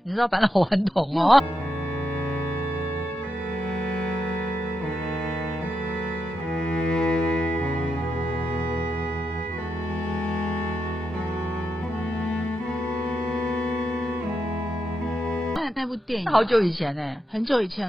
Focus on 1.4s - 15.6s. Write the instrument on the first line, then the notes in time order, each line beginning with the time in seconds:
cello
Already playing: E2 D#3 A4 C#5
1.59 C#3 A4
1.63 C#5
3.21 D#2 F#3 A4 B4
4.81 D#3 A4 B4
5.62 F#3 A4 B4
6.40 E2 E3 G#4 B4
7.62 C#3
8.00 B2 G#4 B4
9.56 E2 G#3 F#4 A4
11.14 F#3 F#4 A4
11.83 B3
11.88 A3 F#4 A4
12.65 D#2 B3 F#4 A4
14.23 E2 G#3 E4 G#4
15.01 B3 E4 G#4